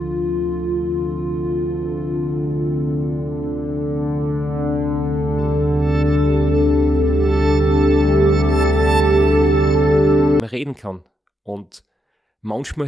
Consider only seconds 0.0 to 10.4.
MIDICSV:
0, 0, Header, 1, 4, 480
1, 0, Start_track
1, 0, Key_signature, -1, "minor"
1, 0, Tempo, 500000
1, 9983, End_track
2, 0, Start_track
2, 0, Title_t, "Synth texture"
2, 0, Program_c, 0, 99
2, 4517, Note_on_c, 0, 69, 78
2, 9983, Note_off_c, 0, 69, 0
2, 9983, End_track
3, 0, Start_track
3, 0, Title_t, "Analog synth pad"
3, 0, Program_c, 1, 89
3, 0, Note_on_c, 1, 60, 79
3, 0, Note_on_c, 1, 62, 80
3, 0, Note_on_c, 1, 65, 62
3, 0, Note_on_c, 1, 69, 77
3, 4813, Note_on_c, 1, 67, 70
3, 5125, Note_off_c, 1, 65, 0
3, 9983, Note_off_c, 1, 60, 0
3, 9983, Note_off_c, 1, 62, 0
3, 9983, Note_off_c, 1, 67, 0
3, 9983, Note_off_c, 1, 69, 0
3, 9983, End_track
4, 0, Start_track
4, 0, Title_t, "Synth drone"
4, 0, Program_c, 2, 95
4, 0, Note_on_c, 2, 38, 67
4, 0, Note_on_c, 2, 50, 63
4, 9983, Note_off_c, 2, 38, 0
4, 9983, Note_off_c, 2, 50, 0
4, 9983, End_track
0, 0, End_of_file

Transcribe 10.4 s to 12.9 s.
er reden kann. Und manchmal